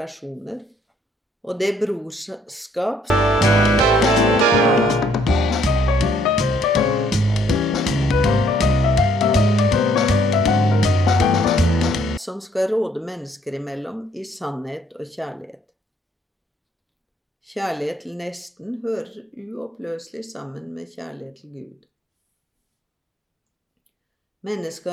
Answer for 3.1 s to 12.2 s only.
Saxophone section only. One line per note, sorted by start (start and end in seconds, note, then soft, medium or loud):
3.10 3.40 G3 medium
3.10 3.40 D4 medium
3.10 3.40 E4 medium
3.10 3.40 A4 medium
3.43 3.77 G3 medium
3.43 3.77 D4 medium
3.43 3.77 E4 medium
3.43 3.77 B4 medium
3.79 4.03 E3 medium
3.79 4.03 A3 medium
3.79 4.01 C4 medium
3.79 4.03 G4 medium
4.02 4.40 G3 medium
4.02 4.39 C4 medium
4.02 4.40 E4 medium
4.02 4.39 A4 loud
4.39 5.09 G#3 medium
4.39 5.09 D4 medium
4.39 5.09 F4 medium
4.39 5.09 A#4 medium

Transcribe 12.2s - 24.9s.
som skal råde mennesker imellom i sannhet og kjærlighet. Kjærlighet til nesten hører uoppløselig sammen med kjærlighet til Gud. Mennesket